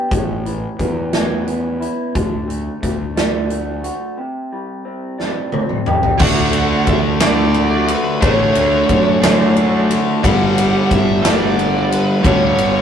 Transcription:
Already playing: clean electric guitar D3 B3 D4 G4
0.11 fingered electric bass A1, clean electric guitar A2, kick, closed hi-hat
0.45 clean electric guitar E3, closed hi-hat
0.79 fingered electric bass E2, clean electric guitar B3, kick, closed hi-hat
1.13 clean electric guitar C#4, snare, closed hi-hat
1.47 clean electric guitar B3, closed hi-hat
1.80 clean electric guitar E4, closed hi-hat
2.15 fingered electric bass D2, clean electric guitar D3, kick, closed hi-hat
2.48 clean electric guitar A3, closed hi-hat
2.82 fingered electric bass D2, clean electric guitar A3, kick, closed hi-hat
3.16 clean electric guitar D4, snare, closed hi-hat
3.50 clean electric guitar A3, closed hi-hat
3.84 clean electric guitar F#4, closed hi-hat
4.17 clean electric guitar C3
4.52 clean electric guitar G3
4.85 clean electric guitar C4
5.18 clean electric guitar D4, snare
5.52 clean electric guitar C4, high tom
5.69 mid tom
5.86 clean electric guitar G4, mid tom
6.03 floor tom
6.18 fingered electric bass D2, overdriven electric guitar D3 A3 D4, lead electric guitar F#5, kick, crash
6.53 ride
6.87 fingered electric bass D2, lead electric guitar E5, kick, ride
7.20 overdriven electric guitar D3 A3 D4, lead electric guitar D5, snare, ride
7.54 ride
7.88 lead electric guitar B4, ride
8.21 fingered electric bass A1, overdriven electric guitar D3 A3 D4, lead electric guitar C#5, kick, ride
8.55 fingered electric bass D2, ride
8.89 fingered electric bass F#2, kick, ride
9.22 overdriven electric guitar D3 A3 D4, snare, ride
9.56 ride
9.90 ride
10.23 fingered electric bass G1, overdriven electric guitar G2 D3 G3, lead electric guitar F#5, kick, ride
10.58 ride
10.91 fingered electric bass G1, lead electric guitar E5, kick, ride
11.22 overdriven electric guitar G2 D3 G3, lead electric guitar D5, snare, ride
11.59 ride
11.92 lead electric guitar B4, ride
12.21 fingered electric bass D2, overdriven electric guitar G2 D3 G3, kick
12.25 lead electric guitar C#5, ride
12.57 fingered electric bass G1, ride

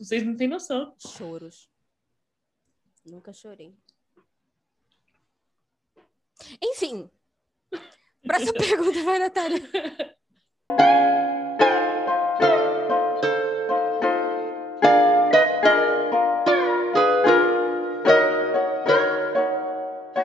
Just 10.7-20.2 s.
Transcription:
10.78 ukulele C#4 F4 G#4 B4, resonator guitar played with a steel bar F5 G#5
11.59 ukulele D#4 F4 A4 C5, resonator guitar played with a steel bar C5 F5
12.07 ukulele D#4 F4 C5
12.40 ukulele D#4 F4 A4 C5, resonator guitar played with a steel bar A4 D5
12.89 ukulele D#4 F4 C5
13.23 resonator guitar played with a steel bar A4 C5
13.69 ukulele D#4 F4 C5
14.02 ukulele D#4 F4 A4 C5
14.82 ukulele D4 F4 G#4 A#4, resonator guitar played with a steel bar D5 F5
15.33 ukulele F4, resonator guitar played with a steel bar B4 D#5
15.63 ukulele D4 F4 G#4 A#4, resonator guitar played with a steel bar A#4 D#5
15.76 resonator guitar played with a steel bar D5
16.12 ukulele D4 F4 A#4
16.46 resonator guitar played with a steel bar F4 A#4
16.93 ukulele D4 F4, resonator guitar played with a steel bar G#4 B4
17.24 ukulele D4 F4 G#4 A#4, resonator guitar played with a steel bar F4
17.28 resonator guitar played with a steel bar A#4
18.05 ukulele D#4 F#4 A#4 C#5, resonator guitar played with a steel bar A#4
18.09 resonator guitar played with a steel bar D#5
18.54 ukulele D#4 F#4 C#5
18.86 ukulele D#4 F#4 A#4 C#5, resonator guitar played with a steel bar A#4 C#5
19.35 ukulele D#4 F#4 C#5
20.16 ukulele D#4 F#4 C#5

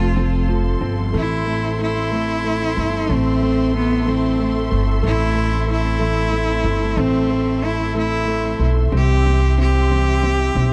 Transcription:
Already playing: upright bass F1, grand piano F3 C4, cello F4, string section A4 A5 C6
0.00 steel-string acoustic guitar F3 A3 C4 F4
0.15 steel-string acoustic guitar F2 C3 F3 A3 C4 F4, grand piano C4
0.47 steel-string acoustic guitar F3 A3 C4 F4, grand piano F3
0.64 steel-string acoustic guitar F3 A3 C4 F4
0.81 upright bass G1, grand piano C4
0.97 steel-string acoustic guitar F3 A3 C4 F4
1.13 upright bass A1, steel-string acoustic guitar A2 E3 A3 C4 E4, grand piano A3, cello E4, string section A4 E5
1.45 steel-string acoustic guitar E3 A3 C4, grand piano A3
1.62 steel-string acoustic guitar A3 C4 E4
1.79 grand piano A3, cello E4
1.95 steel-string acoustic guitar A3 C4 E4
2.11 steel-string acoustic guitar A2 E3 A3 C4 E4, grand piano A3
2.44 steel-string acoustic guitar E3 A3 C4 E4, grand piano A3
2.60 steel-string acoustic guitar A3 C4 E4
2.77 upright bass G1, grand piano A3
2.93 steel-string acoustic guitar A3 C4 E4
3.09 upright bass A1, steel-string acoustic guitar A2 E3 A3 C4 E4, grand piano A3, cello C4
3.41 steel-string acoustic guitar E3 A3 C4 E4, grand piano A3
3.57 steel-string acoustic guitar A3 C4 E4
3.74 grand piano A3, cello B3
3.89 steel-string acoustic guitar A3 C4 E4
4.06 steel-string acoustic guitar A2 E3 A3 C4 E4, grand piano A3, cello C4
4.39 steel-string acoustic guitar E3 A3 C4 E4, grand piano A3
4.54 steel-string acoustic guitar A3 C4 E4
4.71 upright bass G1, grand piano A3
4.86 steel-string acoustic guitar A3 C4 E4
5.03 upright bass A1, steel-string acoustic guitar A2 E3 A3 C4 E4, grand piano A3, cello E4
5.35 steel-string acoustic guitar E3 A3 C4 E4, grand piano A3
5.51 steel-string acoustic guitar A3 C4 E4
5.67 grand piano A3, cello E4
5.83 steel-string acoustic guitar A3 C4 E4
5.99 steel-string acoustic guitar A2 E3 A3 C4 E4, grand piano A3
6.31 steel-string acoustic guitar E3 A3 C4, grand piano A3
6.48 steel-string acoustic guitar A3 C4 E4
6.64 upright bass G1, grand piano A3
6.79 steel-string acoustic guitar A3 C4 E4
6.96 upright bass A1, steel-string acoustic guitar A2 E3 A3 C4 E4, grand piano A3
7.00 cello C4
7.28 steel-string acoustic guitar E3 A3 C4 E4, grand piano A3
7.46 steel-string acoustic guitar A3 C4
7.63 grand piano A3, cello E4
7.78 steel-string acoustic guitar A3 C4 E4
7.94 steel-string acoustic guitar A2 E3 A3 C4 E4, grand piano A3, cello E4
8.25 steel-string acoustic guitar E3 A3 C4 E4, grand piano A3
8.42 steel-string acoustic guitar A3 C4 E4
8.59 upright bass B1, grand piano A3
8.74 steel-string acoustic guitar A3 C4 E4
8.90 upright bass C2, steel-string acoustic guitar C3 E3 G3 C4 E4, grand piano C4, string section G4 C6
8.97 cello G4
9.24 steel-string acoustic guitar E3 G3 C4 E4, grand piano C4
9.40 steel-string acoustic guitar G3 C4 E4
9.58 grand piano C4, cello G4
9.73 steel-string acoustic guitar G3 C4 E4
9.89 steel-string acoustic guitar C3 E3 G3 C4 E4, grand piano C4
10.22 steel-string acoustic guitar E3 G3 C4, grand piano C4
10.38 steel-string acoustic guitar G3 C4 E4
10.55 upright bass B1, grand piano C4

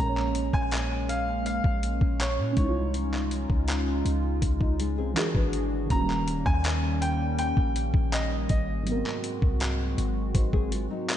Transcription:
Already playing: 808-style bass A#1, synth keys A#2 G#3, analog synth pad G#3 A#3 C#4
0.00 synth keys C#4 A#4, grand piano A#5
0.09 synth keys C#5
0.17 clap
0.35 closed hi-hat
0.53 808-style bass A#1, grand piano G#5, kick
0.71 clap, closed hi-hat
1.09 grand piano F5, closed hi-hat
1.46 grand piano F5, closed hi-hat
1.64 808-style bass A#1, kick
1.83 closed hi-hat
2.01 808-style bass A#1, kick
2.20 grand piano C#5, clap, closed hi-hat
2.38 808-style bass A#2
2.53 synth keys G#3 C#4
2.57 808-style bass C2, analog synth pad G#3 D#4 F4, grand piano C#5, kick, closed hi-hat
2.62 synth keys E4
2.69 synth keys F4
2.94 closed hi-hat
3.14 clap
3.31 closed hi-hat
3.50 808-style bass C#2, kick
3.68 clap, closed hi-hat
4.05 808-style bass C#2, closed hi-hat
4.42 808-style bass C#2, kick, closed hi-hat
4.61 nylon-string guitar D#4, kick
4.79 nylon-string guitar G#3 F4, closed hi-hat
4.98 808-style bass C2, nylon-string guitar C4 G#4
5.14 synth keys E3 D4 F#4, analog synth pad E3 D4 F#4 G#4, nylon-string guitar D4 A#4, clap, closed hi-hat
5.19 synth keys G#4
5.35 808-style bass G#1, nylon-string guitar D4 B4, kick
5.53 closed hi-hat
5.86 synth keys D#3 A#3
5.90 808-style bass D#1, analog synth pad D#3 G3 A#3 C#4, synth keys C#4, grand piano A#5, kick, closed hi-hat
5.95 synth keys F#4
6.02 synth keys G3
6.10 clap
6.28 closed hi-hat
6.46 808-style bass D#2, grand piano G#5, kick
6.64 clap, closed hi-hat
7.02 grand piano G5, closed hi-hat
7.39 grand piano G5, closed hi-hat
7.57 808-style bass A#1, kick
7.76 closed hi-hat
7.94 808-style bass A#1, kick
8.13 grand piano D#5, clap, closed hi-hat
8.49 808-style bass G#1, grand piano D#5, kick, closed hi-hat
8.82 synth keys G#2 F#3
8.87 analog synth pad G#3 C4 F#4, synth keys B3, closed hi-hat
8.92 synth keys C4 A#4
9.06 clap
9.24 closed hi-hat
9.42 808-style bass C2, kick
9.60 clap, closed hi-hat
9.98 808-style bass G#1, closed hi-hat
10.35 808-style bass G#1, nylon-string guitar D#4 C5, kick, closed hi-hat
10.53 nylon-string guitar C4 G#4, kick
10.72 nylon-string guitar G#3 F4, closed hi-hat
10.90 nylon-string guitar F#3 D#4
11.09 clap, closed hi-hat

